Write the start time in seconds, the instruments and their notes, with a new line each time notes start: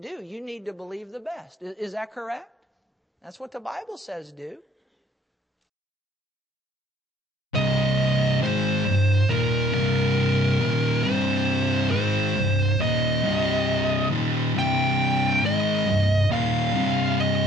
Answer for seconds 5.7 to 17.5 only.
7.54 distorted electric guitar C2 G2 C3, lead electric guitar D#5
8.41 distorted electric guitar G#2 D#3 G#3, lead electric guitar C5
8.86 distorted electric guitar C2 G2
9.29 distorted electric guitar D#2 A#2 D#3, lead electric guitar A#4
9.74 distorted electric guitar C2 G2 C3, lead electric guitar A#4
10.61 distorted electric guitar D#2 A#2 D#3
11.03 distorted electric guitar C2 G2 C3, lead electric guitar C5
11.91 distorted electric guitar G#2 D#3 G#3, lead electric guitar C5
12.35 distorted electric guitar C2 G2
12.80 distorted electric guitar D#2 A#2 D#3, lead electric guitar D#5
13.23 distorted electric guitar C2 G2 C3
14.11 distorted electric guitar D#2 A#2 D#3
14.56 distorted electric guitar C2 G2 C3, lead electric guitar G5
15.43 distorted electric guitar G#2 D#3 G#3, lead electric guitar D#5
15.87 distorted electric guitar C2 G2
16.31 distorted electric guitar D#2 A#2 D#3, lead electric guitar F5
16.73 distorted electric guitar C2 G2 C3
17.20 lead electric guitar D#5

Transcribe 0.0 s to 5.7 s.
do? You need to believe the best. Is, is that correct? That's what the Bible says do.